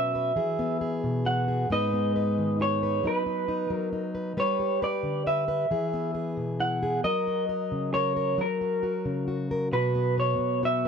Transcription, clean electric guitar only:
Already playing: E5
1.26 F#5
1.72 D#5
2.62 C#5
3.07 B4
3.70 A#4
4.40 C#5
4.84 D5
5.27 E5
6.60 F#5
7.04 D#5
7.94 C#5
8.41 A#4
9.73 B4
10.20 C#5
10.65 E5

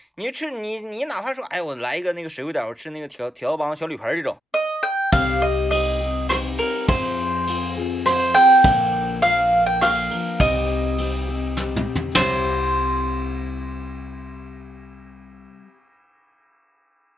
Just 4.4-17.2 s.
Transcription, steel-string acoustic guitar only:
5.12 C3 G3 C4 D#4 G4
5.71 G3 C4 D#4 G4
6.00 C4 D#4 G4
6.30 G3 C4 D#4 G4
6.88 F3 C4 F4 G#4
7.47 F3 C4 F4 G#4
7.76 C4 F4 G#4
8.05 F3 C4 F4 G#4
8.35 C4 F4 G#4
8.64 A#2 D3 F3 A#3 D4 A#4
9.22 F3 A#3 D4 A#4
9.80 F3 A#3 D4 A#4
10.10 F3 A#3 D4 A#4
10.40 C3 G3 C4 D#4 G4
10.98 G3 C4 D#4 G4
11.27 C4 D#4 G4
11.57 G3 C4 D#4 G4
12.12 C3
12.17 G3 C4
12.24 E4 G4

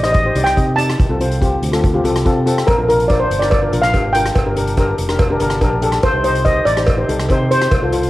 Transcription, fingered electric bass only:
Already playing: A1
0.35 C2
0.57 C3
0.99 C2
1.09 C2
1.62 D2
2.04 C2
2.26 C3
2.68 A#1
2.78 A#1
3.30 G1
3.72 A#1
3.94 G#1
4.35 G1
4.46 G1
4.99 F1
5.41 G1
5.61 A#1
6.03 C2
6.13 C2
6.66 A1
7.09 C2
7.29 C3
7.71 C2
7.81 C2

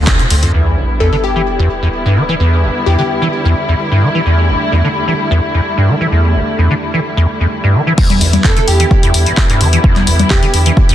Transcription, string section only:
Already playing: D3 A3 C4 F4
0.54 D3 G3 B3 E4
4.26 A3
7.98 D3 G3 B3 E4

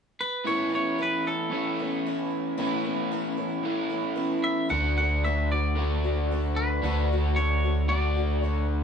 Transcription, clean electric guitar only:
0.21 B4
0.47 C#5
0.75 C#5
1.03 B4
1.27 A4
4.44 E5
4.70 F#5
4.98 F#5
5.24 E5
5.52 D5
6.56 B4
7.36 C#5
7.89 D5
8.42 C#5

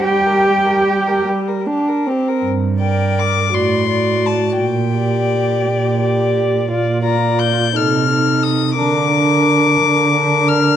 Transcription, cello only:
0.05 G4
2.45 G2
3.53 A2
4.61 A#2
5.68 A#2
6.71 A#2
7.76 C3
8.79 D3
9.81 D3

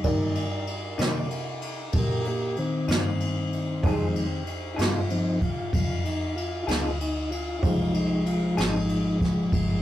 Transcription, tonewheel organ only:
Already playing: D#4
0.05 D#3 A#3
0.99 D#3 A#3 D5
1.92 G4 A4
1.97 A#4
2.27 A#3 G4
2.58 D#3 C4
3.84 F3 G#3 D#4
4.74 E4
4.78 F4
5.11 F3 C4 D#4
5.43 F4
5.74 F4
6.04 D#4
6.36 F4
6.63 E4
6.68 F4
7.01 D#4
7.31 F4
7.59 F3 E4
7.63 G#3 D#4 F4
7.93 D#4
8.26 F4
8.57 D#4

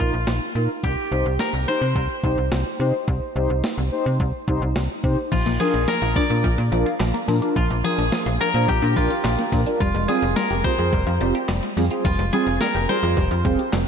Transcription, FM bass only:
0.00 A#1
0.13 A#1
0.28 A#1
0.55 A#2
0.84 C2
1.12 C2
1.26 C2
1.53 C2
1.82 C3
1.96 C2
2.24 C2
2.38 C2
2.52 C2
2.80 C3
3.08 C2
3.36 C2
3.50 C2
3.78 C2
4.06 C3
4.20 C2
4.48 C2
4.62 C2
4.76 C2
5.04 C3
5.32 A#1
5.46 A#1
5.74 A#1
6.02 A#1
6.30 A#2
6.44 A#1
6.58 A#2
6.72 A#1
7.00 A#1
7.28 A#2
7.56 A#1
7.70 A#1
7.98 A#1
8.26 A#1
8.54 A#2
8.68 A#1
8.82 A#2
8.96 A#1
9.24 A#1
9.52 A#2
9.81 F1
9.95 F1
10.23 F1
10.51 F1
10.79 F2
10.93 F1
11.07 F2
11.21 F1
11.49 F1
11.77 F2
12.05 F1
12.19 F1
12.47 F1
12.75 F1
13.03 F2
13.17 F1
13.31 F2
13.45 F1
13.73 F1

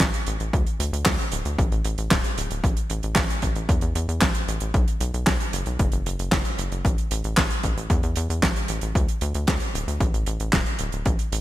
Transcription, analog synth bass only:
0.01 A1
0.27 A1
0.40 A1
0.53 D2
0.80 D2
0.93 D2
1.06 D2
1.32 D1
1.45 D2
1.58 A1
1.72 A1
1.85 A1
1.98 A1
2.11 D1
2.37 D1
2.51 D1
2.64 A1
2.90 A1
3.03 A1
3.16 A1
3.43 A1
3.56 A1
3.69 E2
3.82 E2
3.95 E2
4.08 E2
4.22 A1
4.48 A1
4.61 A1
4.74 B1
5.00 B1
5.14 B1
5.27 B1
5.53 F#1
5.66 B1
5.79 F#1
5.92 F#1
6.06 F#1
6.19 F#1
6.32 F#1
6.58 F#1
6.71 F#1
6.85 A1
7.11 A1
7.24 A1
7.37 A1
7.64 A1
7.77 A1
7.90 E2
8.03 E2
8.17 E2
8.30 E2
8.43 A1
8.69 A1
8.82 A1
8.95 D2
9.22 D2
9.35 D2
9.48 D2
9.74 D1
9.87 D2
10.00 A1
10.13 A1
10.27 A1
10.40 A1
10.53 D1
10.79 D1
10.93 D1
11.06 A1
11.32 A1

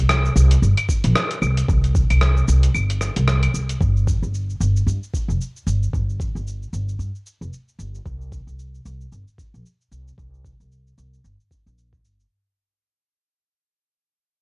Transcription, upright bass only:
Already playing: C2
0.36 C2
0.62 G1
1.04 A#1
1.42 C2
1.69 C2
2.10 C2
2.48 C2
2.75 G1
3.17 C2
3.54 C2
3.81 G1
4.22 G1
4.60 G1
4.86 G2
5.28 F1
5.67 G1
5.93 G1
6.35 G1
6.73 G1
6.99 G2
7.41 F1
7.79 G1
8.06 C2
8.47 C2
8.86 C2
9.12 G1
9.54 A#1
9.92 C2
10.18 C2
10.60 C2
10.98 C2
11.24 G1
11.66 A#1
12.04 G1

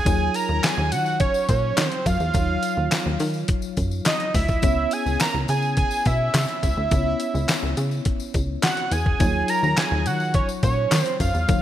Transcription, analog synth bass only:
0.06 D#2
0.49 D#2
0.78 D#2
0.92 D#3
1.49 A#2
1.77 D#3
2.06 F#2
2.20 E2
2.35 D#2
2.77 D#2
3.06 D#2
3.20 D#3
3.77 F#2
4.34 D2
4.63 C#2
5.06 C#2
5.34 C#2
5.49 C#3
6.06 B2
6.34 C#3
6.63 C#2
6.77 D2
6.92 C#2
7.34 C#2
7.63 C#2
7.77 C#3
8.34 C#2
8.91 E2
9.20 D#2
9.63 D#2
9.92 D#2
10.06 D#3
10.63 A#2
10.92 D#3
11.20 F#2
11.34 E2
11.49 D#2

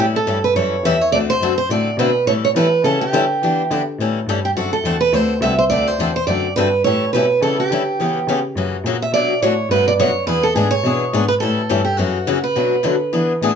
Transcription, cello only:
Already playing: A2
0.26 G2
0.55 F#2
0.84 E2
1.00 E2
1.12 D2
1.41 F#2
1.69 A2
1.86 A2
1.97 B2
2.26 A2
2.55 E3
2.84 C#3
3.13 D3
3.42 E3
3.70 D3
3.99 A2
4.27 G2
4.56 F#2
4.84 E2
5.13 D2
5.41 C2
5.70 D2
5.99 E2
6.27 F#2
6.57 G2
6.85 A2
7.13 B2
7.42 C#3
7.59 C#3
7.70 D3
7.99 E3
8.27 C#3
8.56 F#2
8.72 F#2
8.84 A#2
9.13 B2
9.42 A2
9.69 G2
9.98 F#2
10.27 E2
10.55 G#2
10.84 B2
11.13 G#2
11.42 A2
11.70 G2
11.99 F#2
12.27 C#3
12.56 B2
12.85 D3
13.13 E3
13.41 A2

